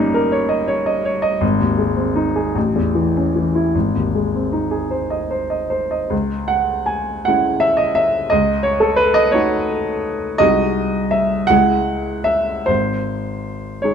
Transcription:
0.00 1.38 G2 medium
0.00 1.45 G3 medium
0.00 1.45 A#3 medium
0.00 1.45 C#4 medium
0.00 0.26 D#4 medium
0.14 0.43 A#4 medium
0.32 0.61 C#5 medium
0.49 0.78 D#5 medium
0.68 0.97 C#5 medium
0.86 1.16 D#5 medium
1.05 1.35 C#5 medium
1.22 1.41 D#5 medium
1.41 2.51 G#1 medium
1.60 1.91 D#2 medium
1.78 2.09 G#3 medium
1.96 2.27 C4 soft
2.15 2.47 D#4 medium
2.36 2.55 G#4 medium
2.55 3.70 A1 medium
2.75 3.06 E2 medium
2.95 3.26 E3 soft
3.17 3.47 C#4 soft
3.36 3.67 E3 medium
3.55 3.75 E4 medium
3.75 6.08 G#1 medium
3.95 4.26 D#2 soft
4.15 4.46 G#3 soft
4.35 4.65 C4 soft
4.53 4.84 D#4 soft
4.71 5.03 G#4 medium
4.91 5.23 C5 soft
5.10 5.43 D#5 medium
5.31 5.63 C5 medium
5.50 5.83 D#5 soft
5.70 6.03 C5 medium
5.91 6.11 D#5 soft
6.10 7.22 C#2 medium
6.48 6.87 F#5 medium
6.86 7.25 G#5 medium
7.25 8.27 G#3 soft
7.25 8.28 C#4 soft
7.25 8.28 E4 soft
7.25 7.62 F#5 medium
7.60 7.78 E5 medium
7.77 7.95 D#5 medium
7.95 8.30 E5 medium
8.30 9.32 C#2 medium
8.30 8.65 D#5 medium
8.63 8.81 C#5 medium
8.80 8.99 A4 medium
8.96 9.16 B4 medium
9.14 9.33 D#5 medium
9.31 10.35 A3 soft
9.31 10.35 D#4 soft
9.31 10.35 F#4 medium
9.31 10.38 C#5 medium
10.38 11.47 C2 medium
10.38 11.46 G#3 medium
10.38 11.46 D#4 soft
10.38 11.47 F#4 soft
10.38 11.12 D#5 loud
11.11 11.49 E5 medium
11.47 12.64 C#2 medium
11.47 12.64 G#3 soft
11.47 12.64 E4 soft
11.47 12.64 G#4 soft
11.47 12.26 F#5 loud
12.24 12.67 E5 medium
12.66 13.80 G#1 medium
12.66 13.83 C5 medium
13.82 13.95 G#3 soft
13.82 13.95 D#4 soft
13.82 13.95 G#4 soft
13.82 13.95 C#5 medium

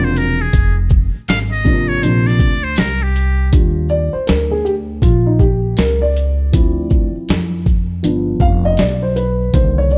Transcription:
0.00 0.50 E1 medium
0.00 0.35 C3 medium
0.00 0.35 F3 medium
0.00 0.35 A#3 medium
0.00 0.35 C4 medium
0.04 0.19 C5 medium
0.16 0.43 A#4 medium
0.16 closed hi-hat medium
0.16 shaker soft
0.42 0.78 G#4 medium
0.53 1.12 F1 loud
0.53 kick loud
0.53 closed hi-hat medium
0.89 kick loud
0.89 shaker medium
1.15 muted upright bass stroke medium
1.28 2.00 G#1 medium
1.28 1.40 F5 medium
1.28 snare loud
1.28 closed hi-hat medium
1.52 1.90 D#5 loud
1.64 1.95 C3 medium
1.64 1.95 F3 medium
1.64 1.95 A#3 medium
1.64 1.95 D4 medium
1.64 kick loud
1.64 shaker medium
1.88 2.05 C#5 medium
2.02 2.39 A#1 loud
2.02 2.50 C3 medium
2.02 2.50 F3 medium
2.02 2.50 A#3 medium
2.02 2.51 D4 medium
2.02 2.28 C5 medium
2.02 closed hi-hat medium
2.27 2.65 D5 loud
2.27 snare soft
2.39 2.76 D2 medium
2.39 kick medium
2.39 closed hi-hat medium
2.39 shaker medium
2.64 2.81 C5 loud
2.76 3.50 C2 medium
2.76 3.04 A#4 medium
2.76 snare loud
2.76 closed hi-hat medium
3.03 3.54 G4 medium
3.16 closed hi-hat medium
3.16 shaker soft
3.52 4.12 D#2 loud
3.52 4.06 G3 medium
3.52 4.07 D4 soft
3.52 4.07 F4 medium
3.52 kick loud
3.52 closed hi-hat medium
3.89 4.15 D5 loud
3.89 shaker medium
4.13 4.27 C5 medium
4.13 muted upright bass stroke soft
4.27 5.00 D2 medium
4.27 4.52 A#4 medium
4.27 snare loud
4.27 closed hi-hat medium
4.51 4.65 G#4 medium
4.65 4.73 G4 medium
4.65 shaker medium
5.02 5.74 A#1 medium
5.02 5.28 F4 medium
5.02 kick medium
5.02 closed hi-hat medium
5.27 5.41 D#4 medium
5.39 5.79 G4 medium
5.39 kick medium
5.39 shaker medium
5.77 6.50 C#2 medium
5.77 6.03 A#4 medium
5.77 snare loud
5.77 closed hi-hat medium
6.02 7.11 D5 medium
6.16 closed hi-hat medium
6.16 shaker soft
6.52 7.12 D2 loud
6.52 7.62 F3 medium
6.52 7.62 C4 medium
6.52 7.62 E4 medium
6.52 kick loud
6.52 closed hi-hat medium
6.90 kick medium
6.90 shaker medium
7.15 muted upright bass stroke soft
7.29 8.00 F2 medium
7.29 snare loud
7.29 closed hi-hat medium
7.66 kick medium
7.66 shaker medium
8.03 8.39 G1 medium
8.03 9.12 F3 medium
8.03 9.12 B3 medium
8.03 9.12 D4 medium
8.03 closed hi-hat medium
8.40 8.76 F1 loud
8.40 8.46 F5 loud
8.40 kick medium
8.40 shaker medium
8.65 8.79 D#5 loud
8.77 9.50 B1 loud
8.77 9.03 D5 loud
8.77 snare loud
8.77 closed hi-hat medium
9.02 9.15 C5 medium
9.16 9.55 B4 medium
9.16 closed hi-hat medium
9.16 shaker soft
9.53 9.97 C2 loud
9.53 9.97 D3 medium
9.53 9.97 D#3 medium
9.53 9.97 A#3 soft
9.53 9.78 C5 loud
9.53 kick loud
9.53 closed hi-hat medium
9.78 9.92 C#5 loud
9.90 9.97 D5 medium
9.90 shaker medium

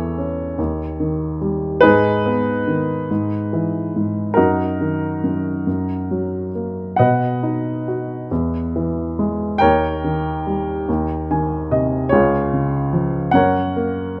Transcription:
0.00 0.55 E2 soft
0.00 0.56 E3 soft
0.00 1.37 A4 medium
0.00 1.36 C#5 medium
0.18 0.58 C#4 soft
0.58 1.79 D#2 soft
1.00 1.81 D#3 medium
1.41 1.82 G3 soft
1.81 3.07 G#2 medium
1.81 4.33 D#4 medium
1.81 4.33 G#4 medium
1.81 4.44 B4 loud
2.26 3.08 B3 soft
2.68 3.09 D#3 soft
3.11 3.94 G#2 medium
3.53 4.35 E3 soft
3.96 4.37 G#2 soft
4.34 6.50 D#4 medium
4.34 6.50 F#4 medium
4.34 6.49 A#4 medium
4.38 5.22 F#2 medium
4.81 5.65 D#3 soft
5.24 5.65 F#2 soft
5.67 6.94 F#2 soft
6.11 6.96 F#3 soft
6.55 6.98 A#3 soft
6.96 8.27 B2 medium
6.96 9.57 B4 medium
6.96 9.57 D#5 medium
6.96 9.68 F#5 medium
7.43 8.28 D#4 soft
7.88 8.30 F#4 soft
8.31 9.57 E2 medium
8.76 9.59 E3 soft
9.19 9.60 G#3 soft
9.58 10.86 D#2 medium
9.58 12.08 A#4 medium
9.58 12.08 C#5 medium
9.58 12.18 G5 medium
10.04 10.86 D#3 soft
10.47 10.87 G3 soft
10.89 12.08 D#2 medium
11.31 12.09 D#3 soft
11.31 11.69 G#5 medium
11.71 12.10 C3 soft
11.71 12.09 D#5 medium
12.09 13.31 C#2 medium
12.09 13.31 F4 medium
12.09 13.31 G#4 medium
12.09 13.33 C#5 medium
12.53 13.32 C#3 soft
12.93 13.33 F3 soft
13.31 14.20 F#2 medium
13.31 14.20 A#4 medium
13.31 14.20 C#5 medium
13.31 14.20 F#5 medium
13.76 14.20 A#3 medium

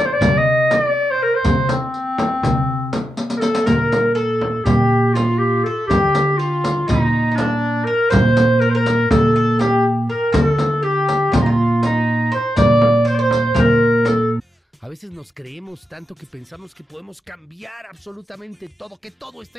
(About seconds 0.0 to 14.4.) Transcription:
0.00 0.17 C3 loud
0.05 0.15 C5 medium
0.14 0.39 D5 loud
0.21 1.16 C3 medium
0.21 riq medium
0.21 frame drum medium
0.21 darbuka dum loud
0.38 0.74 D#5 loud
0.71 0.85 D#5 loud
0.71 riq medium
0.71 darbuka tek medium
0.71 frame drum medium
0.85 1.12 D5 loud
1.11 1.24 C5 loud
1.22 1.36 A#4 medium
1.35 1.70 C5 loud
1.45 1.69 C3 loud
1.45 riq medium
1.45 darbuka dum medium
1.45 frame drum medium
1.69 3.07 C4 medium
1.69 riq soft
1.69 darbuka tek medium
1.69 frame drum medium
1.94 riq soft
1.94 darbuka ka soft
2.18 riq soft
2.18 darbuka tek medium
2.18 frame drum medium
2.43 3.39 C3 loud
2.43 riq medium
2.43 frame drum medium
2.43 darbuka dum medium
2.93 riq soft
2.93 darbuka tek medium
2.93 frame drum medium
3.17 riq medium
3.17 darbuka tek medium
3.30 riq medium
3.30 darbuka ka medium
3.37 3.68 A4 medium
3.37 3.42 A#4 medium
3.41 3.66 A4 medium
3.41 riq medium
3.41 darbuka tek medium
3.55 riq medium
3.55 darbuka ka medium
3.66 4.62 A#2 medium
3.66 4.15 A#4 medium
3.66 4.14 A#4 medium
3.66 riq medium
3.66 frame drum medium
3.66 darbuka dum medium
3.92 riq soft
3.92 darbuka tek medium
3.92 frame drum medium
4.15 4.66 A4 medium
4.15 4.65 A4 medium
4.15 riq soft
4.41 darbuka tek medium
4.41 frame drum medium
4.64 5.61 A#2 medium
4.64 5.15 G4 medium
4.64 5.17 G4 medium
4.64 riq medium
4.64 darbuka dum medium
4.64 frame drum medium
5.13 5.40 F4 medium
5.13 5.66 F4 medium
5.13 riq medium
5.13 darbuka tek medium
5.13 frame drum medium
5.38 5.65 G4 medium
5.64 5.86 A4 medium
5.64 5.90 A4 medium
5.87 6.85 D3 medium
5.87 6.39 G4 medium
5.87 riq medium
5.87 darbuka dum medium
5.87 frame drum medium
5.91 6.41 G4 medium
6.15 riq medium
6.15 darbuka tek medium
6.15 frame drum medium
6.37 6.88 F4 medium
6.37 6.87 F4 medium
6.37 riq soft
6.37 darbuka ka soft
6.64 riq soft
6.64 darbuka tek medium
6.64 frame drum medium
6.87 7.84 A#2 medium
6.87 7.38 D#4 medium
6.87 7.30 D#4 medium
6.87 riq medium
6.87 darbuka dum medium
6.87 frame drum medium
7.31 7.38 D#4 medium
7.36 7.86 D4 medium
7.36 7.87 D4 medium
7.36 riq medium
7.36 darbuka tek medium
7.36 frame drum medium
7.85 8.11 A#4 medium
7.85 8.10 A#4 medium
8.10 9.07 A#2 medium
8.10 8.61 C5 loud
8.10 8.61 C5 medium
8.10 riq medium
8.10 darbuka dum medium
8.10 frame drum loud
8.37 riq medium
8.37 darbuka tek medium
8.37 frame drum medium
8.60 8.71 A#4 medium
8.60 8.73 A#4 medium
8.60 riq soft
8.70 8.78 C5 medium
8.75 9.11 A#4 medium
8.75 9.10 A#4 loud
8.86 riq soft
8.86 darbuka tek medium
8.86 frame drum medium
9.11 10.06 A#2 medium
9.11 9.62 A4 loud
9.11 9.34 A4 medium
9.11 riq medium
9.11 frame drum medium
9.11 darbuka dum medium
9.36 9.59 A4 medium
9.59 9.83 G4 medium
9.59 9.85 G4 medium
9.59 riq soft
9.59 darbuka tek medium
9.59 frame drum medium
10.09 10.32 A#4 medium
10.09 10.36 A#4 medium
10.32 11.29 D3 loud
10.32 10.82 A4 medium
10.32 10.48 A#4 medium
10.32 riq medium
10.32 frame drum loud
10.32 darbuka dum medium
10.48 10.85 A4 medium
10.59 riq soft
10.59 darbuka tek medium
10.59 frame drum medium
10.83 11.34 G4 medium
10.83 11.35 G4 medium
10.83 darbuka ka soft
11.08 riq soft
11.08 darbuka tek medium
11.08 frame drum medium
11.32 12.29 A#2 medium
11.32 11.45 F4 medium
11.32 11.43 F4 medium
11.32 riq medium
11.32 darbuka dum medium
11.32 frame drum medium
11.42 11.51 D#4 medium
11.46 11.82 F4 medium
11.46 11.87 F4 medium
11.83 12.34 D#4 medium
11.83 12.36 D#4 medium
11.83 riq soft
11.83 darbuka tek medium
11.83 frame drum medium
12.32 12.56 C5 medium
12.32 12.57 C5 medium
12.32 riq soft
12.32 darbuka ka soft
12.56 13.52 A#2 medium
12.56 13.05 D5 medium
12.56 13.10 D5 loud
12.56 riq medium
12.56 darbuka dum medium
12.56 frame drum medium
12.81 darbuka tek medium
12.81 frame drum medium
13.05 13.18 C5 medium
13.05 13.16 C5 medium
13.05 riq soft
13.15 13.23 D5 medium
13.19 13.54 C5 medium
13.19 13.61 C5 loud
13.31 riq soft
13.31 darbuka tek medium
13.31 frame drum medium
13.54 14.40 A#2 medium
13.54 14.06 A#4 medium
13.54 riq medium
13.54 darbuka dum medium
13.54 frame drum medium
13.60 14.10 A#4 medium
14.05 14.28 A4 medium
14.05 14.32 A4 medium
14.05 riq soft
14.05 darbuka tek medium
14.05 frame drum medium

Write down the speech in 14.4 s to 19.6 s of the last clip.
A veces nos creemos tanto que pensamos que podemos cambiar absolutamente todo, que todo está